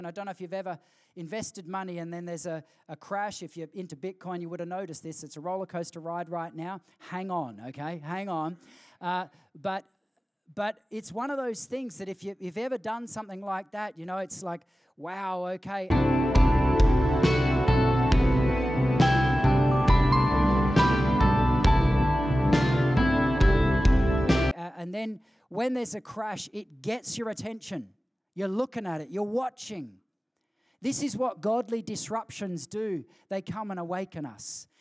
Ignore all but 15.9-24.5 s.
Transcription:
Already playing: ambient pad D3 C4 E4 F#4 A4, synth bell A5
15.91 analog synth bass C3, clean electric guitar D4, floor tom
16.35 analog synth bass C2, clean electric guitar D4, glockenspiel B5, kick, floor tom
16.80 analog synth bass C2, kick
17.23 analog synth bass C2, clean electric guitar F#4, snare
17.68 analog synth bass B1, clean electric guitar A4, floor tom
18.12 analog synth bass C2, ambient pad D3 G3 A3 B3 D4, clean electric guitar B3, kick, floor tom
18.77 analog synth bass C2
18.99 analog synth bass C2, clean electric guitar E4, synth bell G5, snare
19.44 analog synth bass C3, clean electric guitar D4, glockenspiel A5, floor tom
19.71 glockenspiel D6
19.88 analog synth bass C2, clean electric guitar D4, synth bell B5, kick, floor tom
20.12 synth bell C6
20.32 analog synth bass C2
20.76 analog synth bass C2, clean electric guitar G4, synth bell B5, snare
21.20 analog synth bass B1, clean electric guitar A4, floor tom
21.64 analog synth bass C2, ambient pad C4 G4 A4 E5, clean electric guitar E4, synth bell A5, kick, floor tom
22.30 analog synth bass C2
22.52 analog synth bass C2, clean electric guitar F4, snare
22.97 analog synth bass C3, clean electric guitar E4, floor tom
23.40 analog synth bass C2, clean electric guitar E4, kick, floor tom
23.85 analog synth bass C2, kick
24.29 analog synth bass C2, clean electric guitar G4, snare

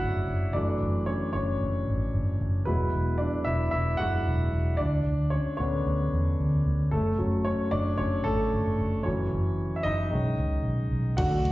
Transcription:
Already playing: grand piano F#3 A3 C#4 D4 E4 F#4 C#5 D5 E5 F#5
0.02 fingered electric bass F#1
0.28 fingered electric bass F#1
0.53 fingered electric bass F#1, grand piano E3 F#3 A3 D4 D5
0.81 fingered electric bass F#1
1.06 grand piano C#4 C#5
1.33 fingered electric bass F#1, grand piano C#4 C#5
1.62 fingered electric bass F#1
1.88 fingered electric bass G#1
2.15 fingered electric bass F#1
2.41 fingered electric bass F#1
2.65 fingered electric bass E1, grand piano F#3 G#3 B3 E4 B4
2.94 fingered electric bass E1
3.18 grand piano D4 D5
3.44 fingered electric bass E1, grand piano E4 E5
3.71 fingered electric bass E1, grand piano E4 E5
3.97 fingered electric bass F#1, grand piano F#3 G#3 E4 F#4 F#5
4.26 fingered electric bass E1
4.53 fingered electric bass E1
4.77 fingered electric bass D2, grand piano D4 D5
5.07 fingered electric bass D2
5.30 grand piano C#4 C#5
5.57 fingered electric bass D2, grand piano D3 B3 C#4 C#5
5.87 fingered electric bass D2
6.13 fingered electric bass E2
6.40 fingered electric bass D2
6.66 fingered electric bass D2
6.91 fingered electric bass F#1, grand piano A3 A4
7.18 fingered electric bass F#1, grand piano F#3 A3 C#4
7.45 grand piano C#4 C#5
7.71 fingered electric bass F#1, grand piano D4 D5
7.98 fingered electric bass F#1, grand piano C#4 C#5
8.24 fingered electric bass G#1, grand piano A3 A4
8.53 fingered electric bass F#1
8.79 fingered electric bass F#1
9.03 fingered electric bass F#1, grand piano E3 F#3 C#4 C#5
9.32 fingered electric bass F#1
9.76 grand piano E5
9.83 fingered electric bass F#1, grand piano D#4 D#5
10.11 fingered electric bass B1, grand piano D#3 G#3 C#4
10.38 fingered electric bass C#2
10.65 fingered electric bass B1
10.91 fingered electric bass B1
11.17 fingered electric bass D2, string section D3 F#3 A3 F#4, grand piano F#3 A3 D4 F#4 F#5, kick, closed hi-hat, crash
11.45 fingered electric bass D2, closed hi-hat

